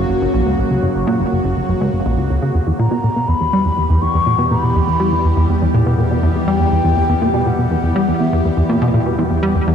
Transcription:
Already playing: F#2 C#3 F#3 A#3 F#4
0.09 F#1
0.21 F#1
0.34 A#1
0.46 C#2
0.58 A#1
0.71 C#2
0.83 F#1
0.95 F#1
1.07 A#2
1.20 F#1
1.32 F#1
1.44 F#1
1.57 F#1
1.69 F#1
1.81 C#2
1.93 F#1
2.05 A#1
2.18 C#2
2.30 C#2
2.42 C#3
2.54 E2 E3 G3 B3 G4
2.67 E2
2.79 A#2 A#5
2.91 B2
3.04 A#2
3.16 B2
3.28 E2 B5
3.41 E2
3.53 G3
3.65 E2
3.77 E2
3.90 E2
4.02 E2 C#6
4.14 E2
4.26 A#2
4.39 B2
4.51 A#2 B5
4.63 B2
4.75 E2
4.88 E2
5.00 G3
5.12 E2
5.25 E2
5.37 E2
5.50 E2
5.62 E2
5.74 A#2
5.86 B2
5.98 A#2
6.11 B2
6.23 E2
6.36 E2
6.47 G3 G5
6.60 E2
6.72 E2
6.85 E2
6.97 E2
7.09 E2
7.22 A#2
7.34 B2
7.45 A#2 F#5
7.59 B2
7.71 E2
7.83 E2
7.96 G3
8.08 E2
8.19 E2 E5
8.33 E2
8.45 E2
8.57 E2
8.69 A#2
8.82 B2
8.94 A#2
9.06 B2
9.18 E2
9.30 E2
9.43 G3
9.55 E2
9.67 E2

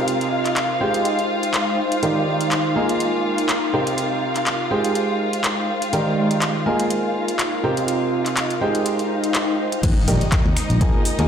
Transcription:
Already playing: C3 D#4 F4 G4 A#4 C5 F5 G5
0.08 closed hi-hat
0.21 closed hi-hat
0.28 C5 G5
0.46 clap, closed hi-hat
0.56 clap, closed hi-hat
0.81 G#3 D#4 G4 G#4 C5 G5
0.94 closed hi-hat
1.05 closed hi-hat
1.19 closed hi-hat
1.43 closed hi-hat
1.54 clap, closed hi-hat
1.92 closed hi-hat
2.03 D#3 D#4 G4 A#4 D5 G5, closed hi-hat
2.19 A#4
2.41 closed hi-hat
2.52 clap, closed hi-hat
2.76 A#3 F4 G#4 A#4 D#5 G#5
2.89 closed hi-hat
3.00 closed hi-hat
3.38 closed hi-hat
3.49 clap, closed hi-hat
3.73 C3 D#4 G4 A#4 C5 G5
3.87 closed hi-hat
3.98 closed hi-hat
4.17 C5 G5
4.36 clap, closed hi-hat
4.47 clap, closed hi-hat
4.71 G#3 D#4 G4 G#4 C5 G5
4.84 closed hi-hat
4.95 closed hi-hat
5.33 closed hi-hat
5.44 clap, closed hi-hat
5.82 closed hi-hat
5.93 D#3 D#4 G4 A#4 D5 G5, closed hi-hat
6.22 A#4
6.31 closed hi-hat
6.42 clap, closed hi-hat
6.66 A#3 F4 G#4 A#4 D#5 G#5
6.80 closed hi-hat
6.90 closed hi-hat
7.28 closed hi-hat
7.39 clap, closed hi-hat
7.64 C3 D#4 G4 A#4 C5 G5
7.77 closed hi-hat
7.88 closed hi-hat
8.08 C5 G5
8.26 clap, closed hi-hat
8.37 clap, closed hi-hat
8.50 closed hi-hat
8.61 G#3 D#4 G4 G#4 C5 G5
8.75 closed hi-hat
8.86 closed hi-hat, swell
8.99 closed hi-hat
9.24 closed hi-hat
9.35 clap, closed hi-hat
9.72 closed hi-hat
9.83 D#2 D#4 D#5, kick, closed hi-hat, crash, impact
10.06 A#1 D#3 D#4 G4 A#4 D5 G5, open hi-hat
10.21 closed hi-hat
10.32 kick, clap, closed hi-hat
10.46 D#2
10.56 F4, finger snap, open hi-hat
10.70 A#1, closed hi-hat
10.81 A#3 F4 G#4 A#4 D#5 G#5, kick, closed hi-hat
11.05 open hi-hat
11.19 D#2 A#3 F4 G#4 A#4 D#5 G#5, closed hi-hat

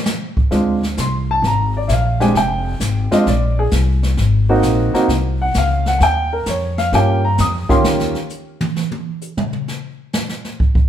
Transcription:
0.05 snare, hi-hat pedal
0.37 muted upright bass stroke, kick
0.51 D2 G#3 C4 D4 F4, brush sweep, snare
0.83 snare
0.97 C2 C6, snare, hi-hat pedal
1.31 A5
1.42 G#1, brush sweep, snare
1.47 A#5
1.77 D5
1.88 A#1 E5, snare, hi-hat pedal
1.92 F5
2.20 G#3 C4 D4 G4 G#5, snare
2.34 F1 G5, brush sweep, snare
2.80 G#1, snare, hi-hat pedal
3.11 G#3 C4 D4 F4 D#5, muted upright bass stroke, snare
3.26 A#1 D5, brush sweep, snare
3.59 G#4
3.71 C2, snare, hi-hat pedal
4.03 snare
4.17 G#1, brush sweep, snare
4.49 A#3 C4 D#4 F#4
4.62 A#1, snare, hi-hat pedal
4.94 A#3 C4 D#4 F#4, muted upright bass stroke, snare
5.08 C2, brush sweep, snare
5.42 F#5
5.54 C#2, snare, hi-hat pedal
5.58 F5
5.86 F#5, snare
5.98 D#2 F#5, brush sweep, snare
6.03 G5
6.33 A#4
6.46 F2 C#5, snare, hi-hat pedal
6.78 F5, snare
6.92 G2 A#3 C#4 F4 G4 G5, brush sweep, snare
7.25 A#5
7.38 F2 D#6, snare, hi-hat pedal
7.69 D#3 A#3 C#4 F4 G4 C6, muted upright bass stroke, kick, snare
7.84 D#2, snare
7.99 snare
8.15 snare
8.29 hi-hat pedal
8.61 high tom
8.76 snare
8.91 high tom
9.21 hi-hat pedal
9.37 mid tom
9.53 mid tom
9.68 snare
10.13 snare, hi-hat pedal
10.29 snare
10.45 snare
10.60 kick
10.75 kick

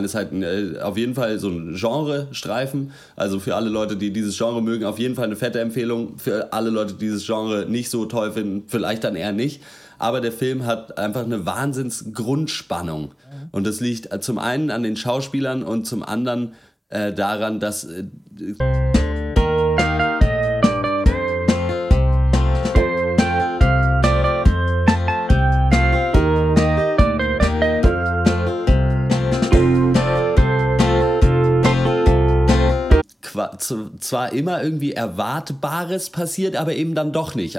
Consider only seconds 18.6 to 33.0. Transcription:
Already playing: C2 C3 C5
18.73 closed hi-hat
18.94 D2 D3, snare, closed hi-hat
19.16 closed hi-hat
19.36 D#2 D#3 A#4, kick, closed hi-hat
19.58 closed hi-hat
19.78 D#3 A#3 D#4 G4 F5, snare, closed hi-hat
19.99 F5, closed hi-hat
20.21 A#1 A2 D#5, kick, closed hi-hat
20.42 closed hi-hat
20.63 G2 D5, snare, closed hi-hat
20.84 D5, closed hi-hat
21.05 F2 C5, kick, closed hi-hat
21.27 closed hi-hat
21.48 F3 A3 C4 F4, snare, closed hi-hat
21.69 C4 F4, closed hi-hat
21.91 C2 C3, kick, closed hi-hat
22.12 closed hi-hat
22.33 F3 A3 C4 F4, snare, closed hi-hat
22.55 snare
22.65 snare
22.74 F2 F4 A4 C5, kick, closed hi-hat
22.97 closed hi-hat
23.18 F3 A3 C4 F4 G5, snare, closed hi-hat
23.39 C4 F4, closed hi-hat
23.61 C2 C3 F5, kick, closed hi-hat
23.82 closed hi-hat
24.03 F3 A3 C4 F4 D5, snare, closed hi-hat
24.24 D5, closed hi-hat
24.45 F2 C5, kick, closed hi-hat
24.67 closed hi-hat
24.87 F3 A3 C4 F4 A5, snare, closed hi-hat
25.08 A5, closed hi-hat
25.29 C2 C3 G5, kick, closed hi-hat
25.52 closed hi-hat
25.71 F3 A3 C4 F4 F5, snare, closed hi-hat
25.92 C4 F4, closed hi-hat
26.13 D#2 D#3 D#4 G4 A#4, kick, closed hi-hat
26.36 closed hi-hat
26.56 D#3 A#3 D#4 G4 D#5, snare, closed hi-hat
26.77 D#4 G4, closed hi-hat
26.98 D2 A#2 D5, kick, closed hi-hat
27.19 C5, closed hi-hat
27.40 D#2 D#3 A#3 D#4 G4 D5, snare, closed hi-hat
27.62 D#5, closed hi-hat
27.82 F2 F4 A4 C5 F5, kick, closed hi-hat
28.05 closed hi-hat
28.25 F3 A3 C4 F4, snare, closed hi-hat
28.46 C4 F4, closed hi-hat
28.67 C2 C3, kick, closed hi-hat
28.90 closed hi-hat
29.10 F3 A3 C4 F4, snare, closed hi-hat
29.31 C4 F4, snare
29.42 snare
29.52 F1 F2 C4 F4 A4 C5, kick, crash
29.74 closed hi-hat
29.94 F3 A3 C4 F4 A4 D5, snare, closed hi-hat
30.15 C4 F4, closed hi-hat
30.37 C2 C3 A4 C5, kick, closed hi-hat
30.59 closed hi-hat
30.79 F3 A3 C4 F4 A4, snare, closed hi-hat
31.00 C4 F4, closed hi-hat
31.22 F1 F2 F4 A4, kick, closed hi-hat
31.43 closed hi-hat
31.63 F3 A3 C4 F4 A4 C5, snare, closed hi-hat
31.85 C4 F4 A4, closed hi-hat
32.06 C2 C3, kick, closed hi-hat
32.28 closed hi-hat
32.48 F3 A3 C4 F4, snare, closed hi-hat
32.69 C4 F4, closed hi-hat
32.90 D#2 D#3 D#4 G4 A#4, kick, closed hi-hat

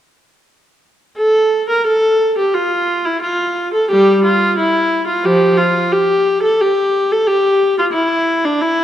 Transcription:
1.17 A4
1.70 A#4
1.87 A4
2.38 G4
2.53 F4
3.05 E4
3.22 F4
3.74 A4
3.91 G3 G4
4.24 F4
4.58 E4
5.07 F4
5.24 F3 G4
5.57 F4
5.92 G4
6.43 A4
6.60 G4
7.12 A4
7.27 G4
7.78 F4
7.93 E4
8.45 D4
8.61 E4

